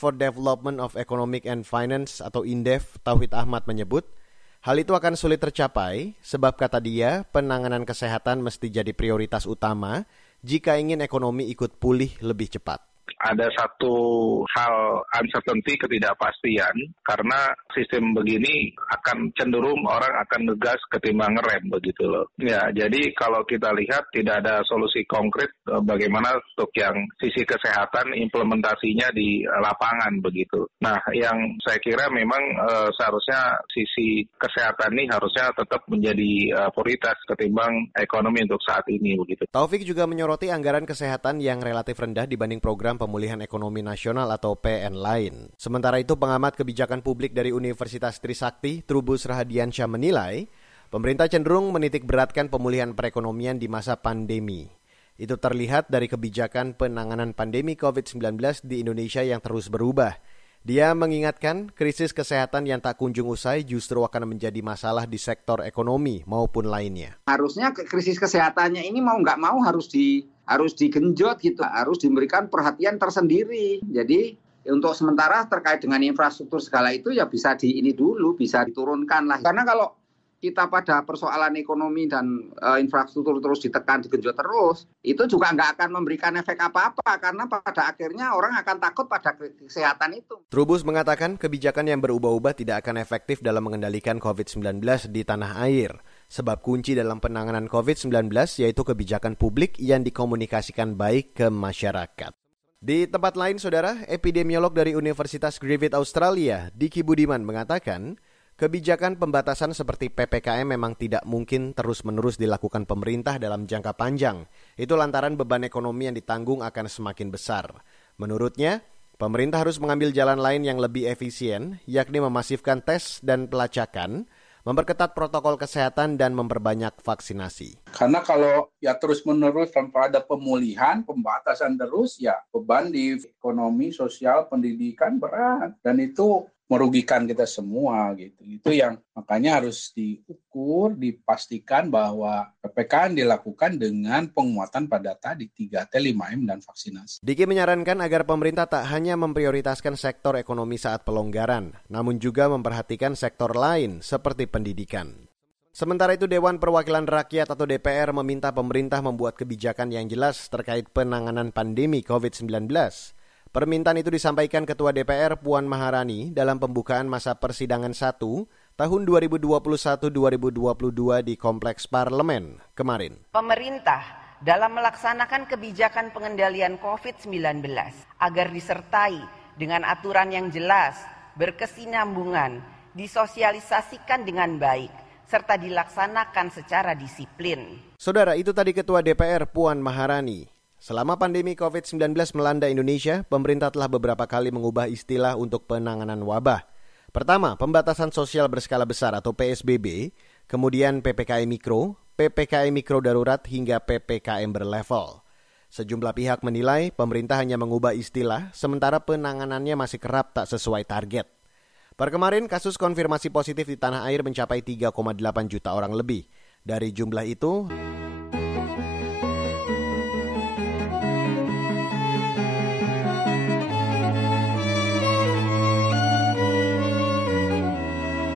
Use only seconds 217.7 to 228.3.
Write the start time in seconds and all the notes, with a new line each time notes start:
Already playing: E2 E4 G#4 E5
218.32 E2 B3 G#4 G#5
218.55 B3 F#4 F#5
218.67 E4 E5
218.77 E2 B3 G#4 G#5
219.01 B3
219.22 E2 B3 C#5 C#6
219.45 B3
219.67 D#2 A3 B4 B5
219.91 A3
220.13 D#2 A3
220.34 A3 A4 A5
220.57 E2 G#3 G#4 G#5
220.79 G#3 G#4 G#5
220.91 F#4 F#5
221.02 C#3 G#3 E4 E5
221.25 G#3 D#4 D#5
221.36 C#4 C#5
221.46 C#3 G#3 E4 E5
221.69 G#3
221.91 C#3 G#3 A4 A5
222.14 G#3
222.36 C3 G#3 G#4 G#5
222.58 G#3
222.81 C3 G#3
223.04 G#3 F#4 F#5
223.25 C#3 G#3 E4 E5
223.47 G#3 E4 E5
223.59 D#4 D#5
223.69 A2 C#4 A4 A5
223.91 G#4 G#5
224.02 F#4 F#5
224.12 A4 A5
224.56 G#2 E4 D5 D6
225.01 A2 C#5 C#6
225.25 B4 B5
225.35 A4 A5
225.47 C#5 C#6
225.92 D4 F#5 F#6
226.35 G#2 D4 B4 B5
226.80 C#5 C#6
227.27 F#2 D4 B4 B5
227.50 G#4 G#5
227.62 F#4 F#5
227.74 E2 C#4 E4 E5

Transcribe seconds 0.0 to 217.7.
for Development of Economic and Finance atau INDEF, Tauhid Ahmad menyebut, Hal itu akan sulit tercapai sebab kata dia penanganan kesehatan mesti jadi prioritas utama jika ingin ekonomi ikut pulih lebih cepat ada satu hal uncertainty ketidakpastian karena sistem begini akan cenderung orang akan ngegas ketimbang ngerem begitu loh. Ya, jadi kalau kita lihat tidak ada solusi konkret eh, bagaimana untuk yang sisi kesehatan implementasinya di lapangan begitu. Nah, yang saya kira memang uh, seharusnya sisi kesehatan ini harusnya tetap menjadi uh, prioritas ketimbang ekonomi untuk saat ini begitu. Taufik juga menyoroti anggaran kesehatan yang relatif rendah dibanding program Pemulihan Ekonomi Nasional atau PN lain. Sementara itu pengamat kebijakan publik dari Universitas Trisakti, Trubus Rahadiansyah menilai, pemerintah cenderung menitik beratkan pemulihan perekonomian di masa pandemi. Itu terlihat dari kebijakan penanganan pandemi COVID-19 di Indonesia yang terus berubah. Dia mengingatkan krisis kesehatan yang tak kunjung usai justru akan menjadi masalah di sektor ekonomi maupun lainnya. Harusnya krisis kesehatannya ini mau nggak mau harus di harus digenjot gitu, harus diberikan perhatian tersendiri. Jadi untuk sementara terkait dengan infrastruktur segala itu ya bisa di ini dulu, bisa diturunkan lah. Karena kalau kita pada persoalan ekonomi dan e, infrastruktur terus ditekan, digenjot terus, itu juga nggak akan memberikan efek apa-apa karena pada akhirnya orang akan takut pada kesehatan itu. Trubus mengatakan kebijakan yang berubah-ubah tidak akan efektif dalam mengendalikan COVID-19 di tanah air. Sebab kunci dalam penanganan COVID-19 yaitu kebijakan publik yang dikomunikasikan baik ke masyarakat. Di tempat lain, saudara, epidemiolog dari Universitas Griffith Australia, Diki Budiman mengatakan, kebijakan pembatasan seperti PPKM memang tidak mungkin terus-menerus dilakukan pemerintah dalam jangka panjang. Itu lantaran beban ekonomi yang ditanggung akan semakin besar. Menurutnya, pemerintah harus mengambil jalan lain yang lebih efisien, yakni memasifkan tes dan pelacakan, memperketat protokol kesehatan dan memperbanyak vaksinasi. Karena kalau ya terus-menerus tanpa ada pemulihan, pembatasan terus, ya beban di ekonomi, sosial, pendidikan berat. Dan itu merugikan kita semua gitu. Itu yang makanya harus diukur, dipastikan bahwa PPKM dilakukan dengan penguatan pada tadi 3T, 5M, dan vaksinasi. Diki menyarankan agar pemerintah tak hanya memprioritaskan sektor ekonomi saat pelonggaran, namun juga memperhatikan sektor lain seperti pendidikan. Sementara itu Dewan Perwakilan Rakyat atau DPR meminta pemerintah membuat kebijakan yang jelas terkait penanganan pandemi COVID-19. Permintaan itu disampaikan Ketua DPR Puan Maharani dalam pembukaan masa persidangan 1 tahun 2021-2022 di Kompleks Parlemen kemarin. Pemerintah dalam melaksanakan kebijakan pengendalian COVID-19 agar disertai dengan aturan yang jelas, berkesinambungan, disosialisasikan dengan baik, serta dilaksanakan secara disiplin. Saudara, itu tadi Ketua DPR Puan Maharani. Selama pandemi COVID-19 melanda Indonesia, pemerintah telah beberapa kali mengubah istilah untuk penanganan wabah. Pertama, pembatasan sosial berskala besar atau PSBB, kemudian PPKM Mikro, PPKM Mikro Darurat hingga PPKM berlevel. Sejumlah pihak menilai pemerintah hanya mengubah istilah, sementara penanganannya masih kerap tak sesuai target. Per kemarin, kasus konfirmasi positif di tanah air mencapai 3,8 juta orang lebih. Dari jumlah itu,